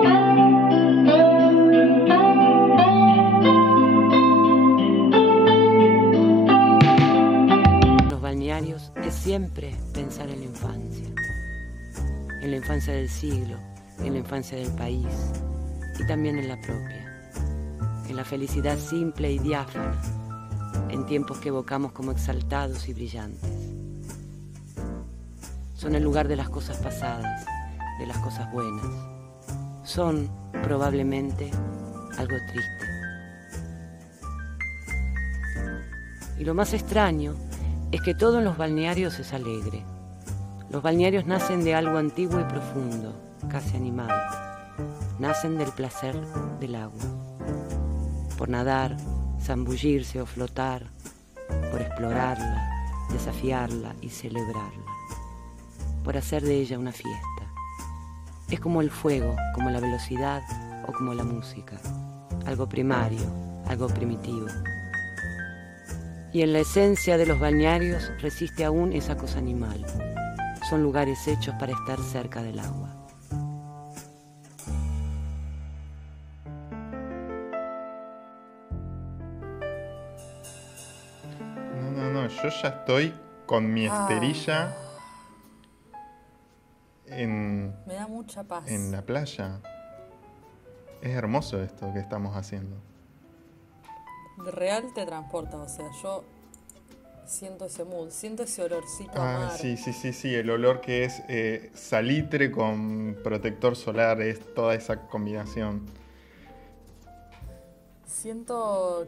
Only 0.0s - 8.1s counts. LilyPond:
<<
  \new Staff \with { instrumentName = "Clean electric guitar" } { \time 4/4 \key a \minor \tempo 4 = 89 g'4 r8 e'4. g'4 | g'4 c''4 c''4 r8 a'8 | a'4 r8 g'4. g'4 | }
  \new Staff \with { instrumentName = "Clean electric guitar" } { \time 4/4 \key a \minor <c g b e'>8 g8 e'8 b8 e'8 b8 g8 b8 | a,8 g8 e'8 c'8 e'8 c'8 g8 c'8 | a,8 g8 e'8 c'8 e'8 c'8 g8 c'8 | }
  \new DrumStaff \with { instrumentName = "Drums" } \drummode { \time 4/4 r4 r4 r4 r4 | r4 r4 r4 r4 | r4 r4 sn16 sn8. r16 toml16 tomfh16 tomfh16 | }
>>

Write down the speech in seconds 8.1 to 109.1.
los balnearios es siempre pensar en la infancia. En la infancia del siglo, en la infancia del país y también en la propia. En la felicidad simple y diáfana, en tiempos que evocamos como exaltados y brillantes. Son el lugar de las cosas pasadas, de las cosas buenas. Son, probablemente, algo triste. Y lo más extraño es que todo en los balnearios es alegre. Los balnearios nacen de algo antiguo y profundo, casi animal. Nacen del placer del agua. Por nadar, zambullirse o flotar, por explorarla, desafiarla y celebrarla. Por hacer de ella una fiesta. Es como el fuego, como la velocidad o como la música. Algo primario, algo primitivo. Y en la esencia de los balnearios resiste aún esa cosa animal. Son lugares hechos para estar cerca del agua. No, no, no, yo ya estoy con mi esterilla en, Me da mucha paz. en la playa. Es hermoso esto que estamos haciendo. Real te transporta, o sea, yo siento ese mood, siento ese olorcito Ah, mar. sí, sí, sí, sí, el olor que es eh, salitre con protector solar, es toda esa combinación. Siento